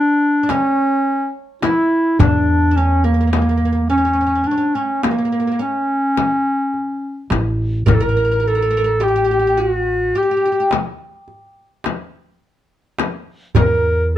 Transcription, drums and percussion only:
0.49 darbuka tek, frame drum
1.62 darbuka tek, frame drum
2.19 darbuka dum, frame drum
2.76 darbuka ka
3.33 darbuka tek, frame drum
3.90 darbuka ka
4.46 darbuka ka
5.03 darbuka tek, frame drum
5.60 darbuka ka
6.17 frame drum
6.74 darbuka ka
7.30 darbuka tek, frame drum
7.87 darbuka dum, frame drum
8.72 darbuka ka
9.01 darbuka tek
10.15 darbuka ka
10.71 darbuka tek, frame drum
11.28 darbuka ka
11.84 darbuka tek, frame drum
12.99 darbuka tek, frame drum
13.55 darbuka dum, frame drum

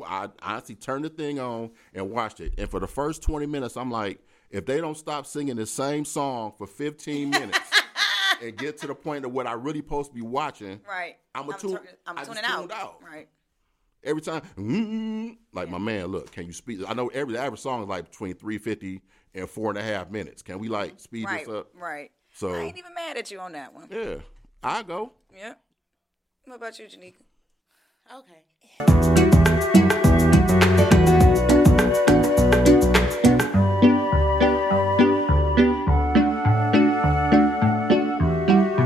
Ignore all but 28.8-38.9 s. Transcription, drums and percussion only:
28.88 kick, shaker
29.02 shaker
29.17 closed hi-hat, shaker
29.32 kick, shaker
29.45 cross-stick, shaker
29.61 shaker
29.75 closed hi-hat, shaker
29.90 cross-stick, shaker
30.04 kick, shaker
30.19 shaker
30.33 kick, closed hi-hat, shaker
30.48 shaker
30.62 cross-stick, clap, shaker
30.78 shaker
30.92 kick, cross-stick, closed hi-hat, shaker
31.06 shaker
31.20 kick, shaker
31.35 shaker
31.49 closed hi-hat, high timbale, shaker
31.65 kick, shaker
31.79 cross-stick, shaker
31.94 shaker
32.08 cross-stick, closed hi-hat, shaker
32.23 high timbale, shaker
32.37 shaker
32.52 cross-stick, shaker
32.66 closed hi-hat, shaker
32.82 shaker
32.95 cross-stick, clap, shaker
33.11 shaker
33.25 closed hi-hat, shaker
33.40 cross-stick, shaker

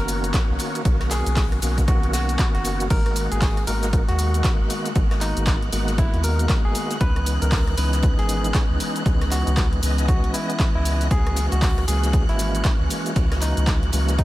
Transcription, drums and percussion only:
0.08 open hi-hat, ride, cabasa
0.24 closed hi-hat, ride, cabasa
0.33 kick, snare, clap, closed hi-hat, ride, cabasa
0.59 open hi-hat, ride, cabasa
0.75 closed hi-hat, cabasa
0.85 kick, closed hi-hat, ride, cabasa
1.00 cross-stick, snare, closed hi-hat
1.10 snare, clap, open hi-hat, cabasa
1.26 closed hi-hat, cabasa
1.36 kick, snare, clap, closed hi-hat, open hi-hat, cabasa
1.52 cross-stick, closed hi-hat
1.62 open hi-hat, ride, cabasa
1.78 kick, snare, closed hi-hat, cabasa
1.88 kick, closed hi-hat, ride, cabasa
2.03 closed hi-hat
2.13 snare, open hi-hat, ride, cabasa
2.29 closed hi-hat, cabasa
2.39 kick, clap, closed hi-hat, ride, cabasa
2.55 snare, closed hi-hat
2.64 open hi-hat, ride, cabasa
2.80 closed hi-hat, ride, cabasa
2.90 kick, closed hi-hat, crash, ride, cabasa
3.06 cross-stick, closed hi-hat
3.15 open hi-hat, ride, cabasa
3.32 closed hi-hat, ride, cabasa
3.42 kick, snare, clap, closed hi-hat, open hi-hat, cabasa
3.57 cross-stick, closed hi-hat
3.67 open hi-hat, ride, cabasa
3.83 snare, closed hi-hat, cabasa
3.93 kick, closed hi-hat, ride, cabasa
4.08 snare, closed hi-hat
4.19 open hi-hat, ride, cabasa
4.34 closed hi-hat, ride, cabasa
4.44 kick, snare, clap, closed hi-hat, ride, cabasa
4.70 open hi-hat, ride, cabasa
4.86 closed hi-hat, cabasa
4.95 kick, closed hi-hat, ride, cabasa
5.11 cross-stick, snare, closed hi-hat
5.21 clap, open hi-hat, ride, cabasa
5.37 closed hi-hat, cabasa
5.46 kick, snare, clap, closed hi-hat, ride, cabasa
5.62 closed hi-hat
5.72 open hi-hat, ride, cabasa
5.88 snare, closed hi-hat, cabasa
5.98 kick, closed hi-hat, ride, cabasa
6.14 closed hi-hat
6.23 open hi-hat, ride, cabasa
6.39 closed hi-hat, cabasa
6.49 kick, snare, clap, closed hi-hat, ride, cabasa
6.75 open hi-hat, ride, cabasa
6.91 snare, closed hi-hat, cabasa
7.01 kick, closed hi-hat, ride, cabasa
7.16 cross-stick, closed hi-hat
7.26 open hi-hat, ride, cabasa
7.42 closed hi-hat, ride, cabasa
7.52 kick, snare, clap, closed hi-hat, open hi-hat, cabasa
7.67 cross-stick, closed hi-hat
7.78 open hi-hat, ride, cabasa
7.93 snare, closed hi-hat, cabasa
8.02 kick, closed hi-hat, ride, cabasa
8.18 snare, closed hi-hat
8.29 open hi-hat, ride, cabasa
8.44 closed hi-hat, ride, cabasa
8.54 kick, snare, clap, closed hi-hat, ride, cabasa
8.80 open hi-hat, ride, cabasa
8.96 closed hi-hat, cabasa
9.06 kick, closed hi-hat, ride, cabasa
9.21 cross-stick, snare, closed hi-hat
9.31 clap, open hi-hat, ride, cabasa
9.47 closed hi-hat, cabasa
9.57 kick, snare, clap, closed hi-hat, ride, cabasa
9.73 closed hi-hat
9.82 open hi-hat, ride, cabasa
9.98 snare, closed hi-hat, cabasa
10.08 kick, closed hi-hat, ride, cabasa
10.24 closed hi-hat
10.34 open hi-hat, ride, cabasa
10.50 closed hi-hat, cabasa
10.59 kick, snare, clap, closed hi-hat, ride, cabasa
10.85 open hi-hat, ride, cabasa
11.01 snare, closed hi-hat, cabasa
11.11 kick, closed hi-hat, ride, cabasa
11.27 cross-stick, closed hi-hat
11.36 open hi-hat, ride, cabasa
11.51 closed hi-hat, ride, cabasa
11.62 kick, snare, clap, closed hi-hat, open hi-hat, cabasa
11.78 cross-stick, closed hi-hat
11.88 open hi-hat, ride, cabasa
12.03 snare, closed hi-hat, cabasa
12.13 kick, closed hi-hat, ride, cabasa
12.29 snare, closed hi-hat
12.39 open hi-hat, ride, cabasa
12.55 closed hi-hat, ride, cabasa
12.64 kick, snare, clap, closed hi-hat, ride, cabasa
12.90 open hi-hat, ride, cabasa
13.06 closed hi-hat, cabasa
13.16 kick, closed hi-hat, ride, cabasa
13.32 cross-stick, snare, closed hi-hat
13.41 clap, open hi-hat, ride, cabasa
13.57 closed hi-hat, cabasa
13.67 kick, snare, clap, closed hi-hat, ride, cabasa
13.83 closed hi-hat
13.92 open hi-hat, ride, cabasa
14.08 snare, closed hi-hat, cabasa
14.18 kick, closed hi-hat, ride, cabasa

